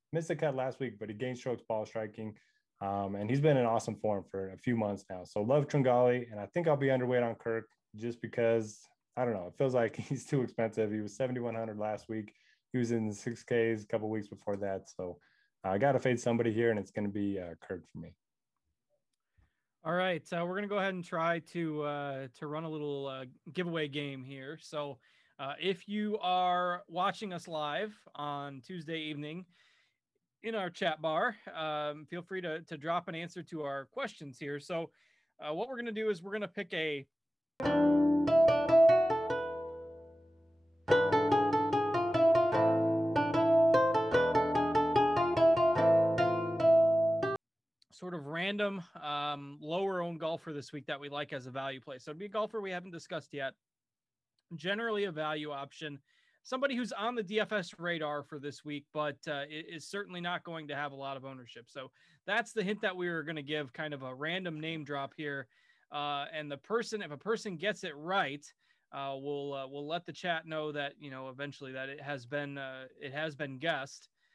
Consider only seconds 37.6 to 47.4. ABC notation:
X:1
M:4/4
L:1/16
Q:1/4=74
K:Em
V:1 name="Lute"
D3 E D E F A B2 z6 | [K:Am] B A ^G A G F E F E3 D E2 c A | B A ^G A G F E F E2 F2 E3 =G |]
V:2 name="Lute" clef=bass
[E,,E,G,]16 | [K:Am] [^G,,E,D]8 [A,,E,C]8 | [E,,^G,D]8 [A,,E,C]8 |]